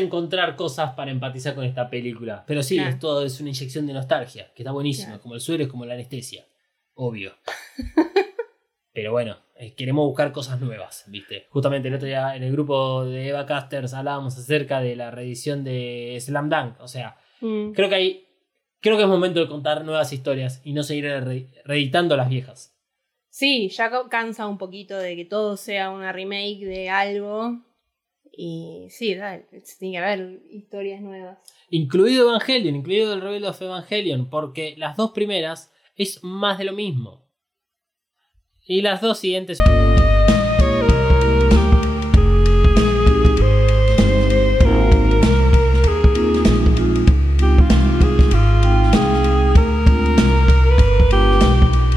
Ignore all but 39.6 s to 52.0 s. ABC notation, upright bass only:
X:1
M:4/4
L:1/8
Q:"Swing 16ths" 1/4=97
K:Fmix
V:1 name="Upright bass" clef=bass
G,,,2 B,,,2 C,,2 D,,2 | F,,,2 B,,,2 _A,,,2 G,,,2 | _A,,,2 C,,2 E,,2 B,,,2 | _D,,2 C,,2 _A,,,2 C,,2 |
D,,2 C,,2 G,,,2 =B,,,2 |]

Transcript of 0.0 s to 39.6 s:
encontrar cosas para empatizar con esta película? Pero sí, Claro. es todo es una inyección de nostalgia, que está buenísima, Claro. como el suelo es como la anestesia. Obvio. Pero bueno, eh, queremos buscar cosas nuevas, ¿viste? Justamente el otro día en el grupo de Eva Casters hablábamos acerca de la reedición de Slam Dunk. O sea, Mm. creo que hay. Creo que es momento de contar nuevas historias y no seguir re- reeditando las viejas. Sí, ya ca- cansa un poquito de que todo sea una remake de algo. Y sí, dale, tiene que haber historias nuevas. Incluido Evangelion, incluido el Rebel of Evangelion, porque las dos primeras es más de lo mismo. Y las dos siguientes